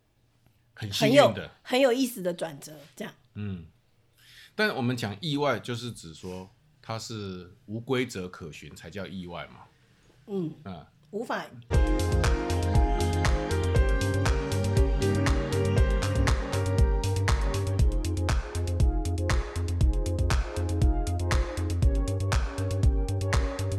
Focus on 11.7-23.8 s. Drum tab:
HH |xxoxx-oxx-oxo-ox|xxoxx-oxx-oxx-ox|xxoxx-oxx-oxoxox|xxxxx-xxx-xxx-xx|
CP |----x-------x---|----x-------x---|--x-x-x-----x---|----x-------x---|
BD |o--oo---o---o---|o---o---o---o---|o--oo---o---o---|o---o---o---o---|

HH |xxxxx-xxx-xxx-xx|xxxxx-xxx-xxx-xx|
CP |----x-------x---|----x-------x---|
BD |o--oo---o---o---|o---o---o---o---|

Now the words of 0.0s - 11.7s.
很很有的、很有意思的转折。这样，嗯，但我们讲意外，就是指说它是无规则可循才叫意外嘛。嗯啊，无法